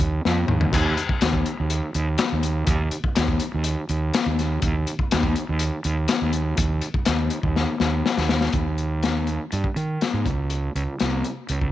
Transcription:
0.00 0.20 D#2 medium
0.00 closed hi-hat medium
0.25 0.47 F2 medium
0.25 snare medium
0.48 0.70 D#2 medium
0.48 mid tom medium
0.61 floor tom medium
0.73 0.94 D#2 medium
0.73 kick loud
0.73 closed hi-hat medium
0.73 crash medium
0.97 closed hi-hat medium
1.09 kick medium
1.21 1.42 D#2 medium
1.21 snare loud
1.21 closed hi-hat medium
1.33 kick medium
1.46 closed hi-hat medium
1.60 1.80 D#2 medium
1.70 closed hi-hat medium
1.94 2.15 D#2 medium
1.94 closed hi-hat medium
2.18 snare loud
2.18 closed hi-hat medium
2.32 2.63 D#2 medium
2.43 closed hi-hat medium
2.67 2.88 D#2 medium
2.67 kick loud
2.67 closed hi-hat medium
2.91 closed hi-hat medium
3.04 kick medium
3.16 3.38 D#2 medium
3.16 snare loud
3.16 closed hi-hat loud
3.28 kick medium
3.40 closed hi-hat medium
3.54 3.74 D#2 medium
3.64 closed hi-hat medium
3.89 4.10 D#2 medium
3.89 closed hi-hat medium
4.14 snare loud
4.14 closed hi-hat medium
4.26 4.57 D#2 medium
4.39 snare soft
4.39 closed hi-hat medium
4.62 4.84 D#2 medium
4.62 kick loud
4.62 closed hi-hat medium
4.87 closed hi-hat medium
4.99 kick medium
5.11 5.33 D#2 loud
5.11 snare loud
5.11 closed hi-hat medium
5.23 kick medium
5.36 closed hi-hat medium
5.49 5.69 D#2 medium
5.59 closed hi-hat medium
5.84 6.05 D#2 medium
5.84 closed hi-hat medium
6.08 snare loud
6.08 closed hi-hat medium
6.22 6.53 D#2 medium
6.33 closed hi-hat medium
6.57 6.79 D#2 medium
6.57 kick loud
6.57 closed hi-hat medium
6.82 closed hi-hat medium
6.94 kick medium
7.05 7.28 D#2 medium
7.05 snare loud
7.05 closed hi-hat medium
7.30 closed hi-hat medium
7.43 7.64 D#2 medium
7.43 kick medium
7.56 snare medium
7.80 8.01 D#2 medium
7.80 snare medium
8.06 snare medium
8.17 8.49 D#2 medium
8.17 snare medium
8.29 snare medium
8.41 snare medium
8.52 9.37 D#2 medium
8.52 kick medium
8.52 closed hi-hat medium
8.78 closed hi-hat soft
9.03 snare medium
9.03 closed hi-hat medium
9.27 closed hi-hat soft
9.52 9.63 G2 medium
9.52 closed hi-hat medium
9.64 kick medium
9.76 9.97 D#3 medium
9.76 closed hi-hat soft
10.01 snare medium
10.01 closed hi-hat medium
10.13 10.24 G#2 medium
10.26 10.68 C#2 medium
10.26 kick medium
10.26 closed hi-hat medium
10.50 closed hi-hat medium
10.75 10.85 C#2 medium
10.75 closed hi-hat soft
11.00 11.21 C2 medium
11.00 snare medium
11.00 closed hi-hat medium
11.24 closed hi-hat medium
11.49 11.70 C#2 medium
11.49 closed hi-hat medium
11.61 kick medium

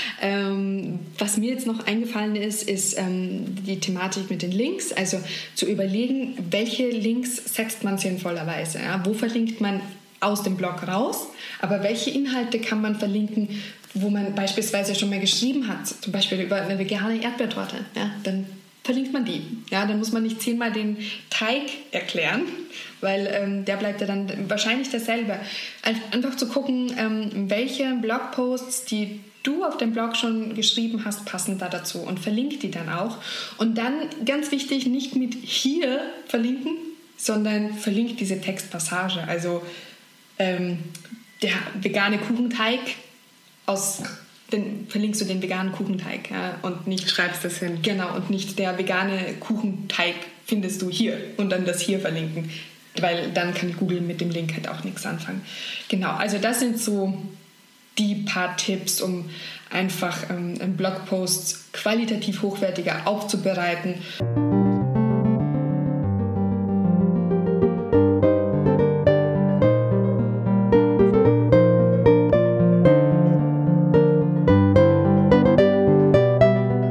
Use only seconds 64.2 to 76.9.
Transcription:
64.21 64.78 A#2 medium
64.36 64.64 D4 medium
64.52 64.81 G3 medium
64.66 64.80 D4 soft
64.81 65.38 C3 medium
64.95 65.23 A3 soft
65.10 65.40 G3 soft
65.25 65.39 A3 soft
65.40 66.02 D3 medium
65.54 65.85 C4 soft
65.70 66.03 F#3 soft
65.86 66.03 C4 soft
66.03 67.90 G2 medium
66.19 66.50 A#3 soft
66.36 66.67 G3 soft
66.51 67.00 A#3 soft
66.69 66.99 G3 soft
66.84 67.79 F3 soft
67.00 67.61 G3 soft
67.15 67.62 A#3 soft
67.31 67.61 G4 soft
67.46 67.77 A#4 soft
67.62 67.92 A#3 soft
67.62 67.94 G4 medium
67.78 67.91 A#4 soft
67.93 69.58 G2 medium
67.93 68.21 D4 medium
67.93 68.21 A#4 medium
68.23 68.79 G3 soft
68.23 68.63 D#4 medium
68.23 68.64 C5 medium
68.53 69.06 D3 soft
68.66 68.79 C4 medium
68.66 68.78 A4 medium
68.79 69.62 A#3 soft
68.79 69.05 D4 medium
68.79 69.05 A#4 medium
69.07 69.63 D3 soft
69.07 69.59 G4 medium
69.07 69.60 D5 medium
69.35 69.63 G3 soft
69.62 71.23 A#2 medium
69.62 70.70 D#4 medium
69.62 70.69 C5 loud
69.91 70.45 G3 soft
70.19 70.72 A#3 soft
70.46 70.99 G3 medium
70.72 70.99 A#3 medium
70.72 70.99 D4 medium
70.72 70.99 A#4 medium
70.99 71.26 G3 soft
70.99 71.13 A#3 medium
70.99 71.13 G4 medium
71.14 71.27 C4 medium
71.14 71.27 A4 medium
71.25 72.82 A#2 medium
71.25 71.51 D4 medium
71.25 71.52 A#4 loud
71.52 72.06 F3 medium
71.52 72.04 D#4 medium
71.52 72.05 C5 loud
71.79 72.32 A#3 soft
72.06 72.58 F3 medium
72.06 72.32 D4 medium
72.06 72.32 A#4 medium
72.33 72.85 A#3 medium
72.33 72.83 F4 medium
72.33 72.84 D5 loud
72.60 72.86 F3 medium
72.85 74.46 D3 medium
72.85 73.90 D#4 medium
72.85 73.90 C5 loud
73.11 73.39 F3 medium
73.39 73.93 A#3 medium
73.67 74.20 F3 medium
73.94 74.49 A#3 medium
73.94 74.20 D4 medium
73.94 74.21 A#4 medium
74.21 74.50 F3 medium
74.48 76.10 G2 medium
74.48 74.75 D4 medium
74.48 74.75 B4 loud
74.76 75.59 D3 medium
74.76 75.29 E4 medium
74.76 75.29 C5 loud
75.05 75.58 G3 medium
75.32 76.14 B3 medium
75.32 75.45 D4 medium
75.32 75.45 B4 loud
75.45 75.59 E4 medium
75.45 75.58 C5 loud
75.58 76.14 G3 medium
75.58 76.10 G4 medium
75.58 76.11 D5 loud
75.87 76.15 D3 medium
76.14 76.91 B2 medium
76.14 76.40 G4 medium
76.14 76.41 D5 loud
76.41 76.91 G3 medium
76.41 76.91 G4 medium
76.41 76.91 E5 loud
76.70 76.91 B3 medium

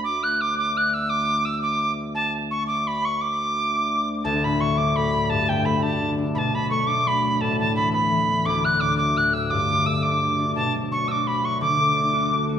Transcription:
0.04 4.23 D2 medium
0.04 0.24 D6 loud
0.23 0.42 F#6 medium
0.41 0.57 D6 medium
0.58 0.78 D6 medium
0.77 0.95 F#6 medium
0.94 1.11 E6 medium
1.09 1.46 D6 loud
1.45 1.61 E6 medium
1.62 1.92 D6 medium
2.14 2.32 A5 medium
2.51 2.66 C#6 medium
2.67 2.88 D6 medium
2.87 3.06 B5 medium
3.05 3.22 C#6 medium
3.21 4.09 D6 medium
4.24 8.43 D2 medium
4.24 5.35 D2 medium
4.24 4.45 A5 medium
4.44 4.65 A2 soft
4.44 4.62 B5 medium
4.60 5.00 D3 soft
4.60 4.79 C#6 medium
4.77 5.12 F#3 soft
4.77 4.97 D6 medium
4.96 5.35 A2 soft
4.96 5.31 B5 medium
5.13 5.35 F#3 medium
5.29 6.40 G2 medium
5.29 5.50 A5 loud
5.49 6.01 D3 soft
5.49 5.66 G5 medium
5.65 6.70 A3 medium
5.65 5.84 B5 medium
5.82 6.18 D4 medium
5.82 6.11 A5 medium
6.02 6.40 D3 soft
6.18 6.87 D4 soft
6.35 7.45 B2 medium
6.35 6.56 A5 medium
6.35 6.39 B5 medium
6.54 7.04 F#3 soft
6.54 6.70 B5 medium
6.70 7.75 A3 soft
6.70 6.88 C#6 medium
6.87 7.23 D4 soft
6.87 7.08 D6 medium
7.06 7.45 F#3 soft
7.06 7.42 B5 medium
7.23 10.03 D4 soft
7.41 8.50 A2 medium
7.41 7.59 A5 loud
7.59 8.10 E3 soft
7.59 7.75 A5 medium
7.76 9.85 A3 medium
7.76 7.91 B5 medium
7.92 8.27 B3 medium
7.92 8.47 B5 medium
8.11 8.50 E3 soft
8.28 11.38 B3 soft
8.44 12.58 D2 medium
8.44 9.55 D2 medium
8.44 8.66 D6 loud
8.64 8.85 A2 soft
8.64 8.82 F#6 loud
8.80 9.20 D3 soft
8.80 8.97 D6 loud
8.97 9.32 F#3 medium
8.97 9.18 D6 loud
9.17 9.55 A2 soft
9.17 9.35 F#6 medium
9.33 9.55 F#3 medium
9.33 9.52 E6 medium
9.50 10.60 G2 medium
9.50 9.87 D6 loud
9.70 10.21 D3 soft
9.86 11.80 A3 medium
9.86 10.04 E6 medium
10.02 10.38 D4 soft
10.02 10.54 D6 medium
10.22 10.60 D3 soft
10.39 10.91 D4 soft
10.55 11.65 B2 medium
10.55 10.73 A5 loud
10.75 11.25 F#3 soft
10.92 11.96 D4 medium
10.92 11.09 C#6 medium
11.08 11.43 F#4 medium
11.08 11.28 D6 medium
11.08 11.12 E6 medium
11.26 11.65 F#3 soft
11.26 11.46 B5 medium
11.44 12.13 F#4 soft
11.44 11.60 C#6 medium
11.61 12.58 D3 medium
11.61 12.45 D6 medium
11.80 12.32 A3 soft
11.96 12.58 D4 medium
12.13 12.49 F#4 medium
12.33 12.58 A3 soft
12.49 12.58 F#4 soft

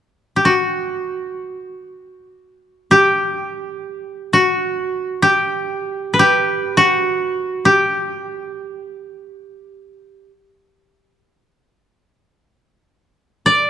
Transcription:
0.36 0.51 G4 soft
0.45 2.90 F#4 soft
2.91 4.39 G4 medium
4.33 5.28 F#4 medium
5.22 6.19 G4 medium
6.14 7.91 B4 soft
6.19 6.83 G4 medium
6.77 7.71 F#4 medium
7.65 10.30 G4 medium
13.46 13.69 D5 medium

